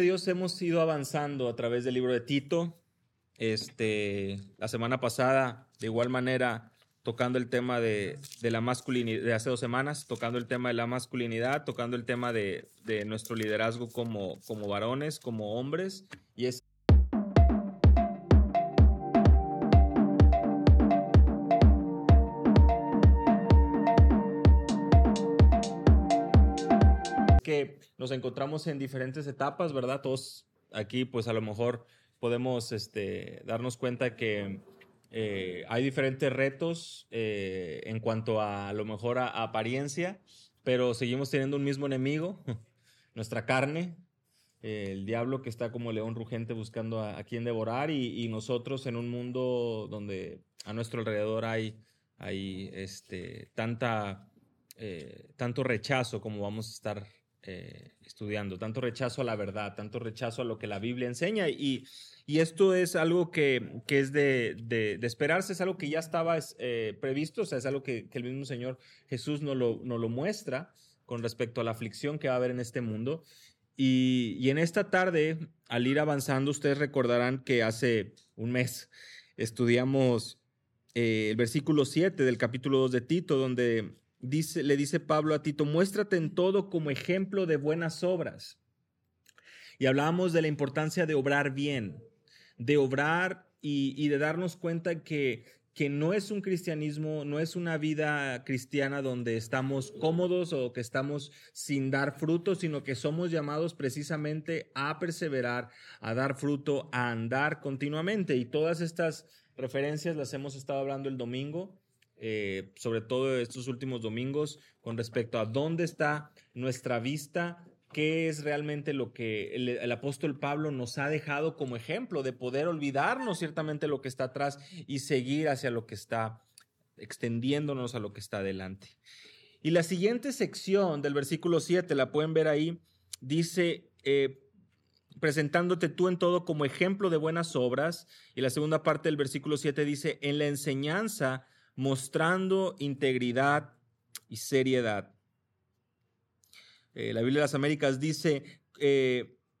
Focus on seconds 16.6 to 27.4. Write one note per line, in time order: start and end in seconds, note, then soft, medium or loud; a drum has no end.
16.89 27.39 F3 medium
16.89 27.39 D4 medium
16.89 20.70 F4 medium
16.89 kick loud
17.11 27.39 A#4 medium
17.11 high tom soft
17.19 21.00 G5 medium
17.36 kick loud
17.36 cowbell medium
17.49 high tom medium
17.84 kick loud
17.96 high tom soft
17.96 cowbell medium
18.31 kick loud
18.31 high tom medium
18.55 cowbell medium
18.78 kick loud
18.78 high tom soft
19.15 high tom medium
19.15 cowbell medium
19.25 kick loud
19.62 high tom soft
19.73 kick loud
19.73 cowbell medium
19.96 high tom medium
20.20 kick loud
20.33 cowbell medium
20.43 high tom soft
20.67 24.48 D4 medium
20.67 kick loud
20.80 high tom medium
20.91 cowbell medium
20.98 24.78 A#5 loud
21.14 kick loud
21.27 high tom soft
21.51 cowbell medium
21.62 kick loud
21.62 high tom medium
22.09 kick loud
22.09 high tom soft
22.09 cowbell medium
22.45 high tom medium
22.56 kick loud
22.69 cowbell medium
22.93 high tom soft
23.03 kick loud
23.27 high tom medium
23.27 cowbell medium
23.50 kick loud
23.74 high tom soft
23.87 cowbell medium
23.98 kick loud
24.11 high tom medium
24.45 27.39 F4 medium
24.45 kick loud
24.69 open hi-hat medium
24.69 high tom soft
24.75 27.39 G5 loud
24.92 kick loud
24.92 cowbell medium
25.05 high tom medium
25.16 open hi-hat medium
25.39 kick loud
25.52 high tom soft
25.52 cowbell medium
25.63 open hi-hat medium
25.87 kick loud
25.87 high tom medium
26.10 open hi-hat medium
26.10 cowbell medium
26.34 kick loud
26.34 high tom soft
26.58 open hi-hat medium
26.70 high tom medium
26.70 cowbell medium
26.81 kick loud
27.05 open hi-hat medium
27.18 high tom soft
27.28 kick loud
27.28 cowbell medium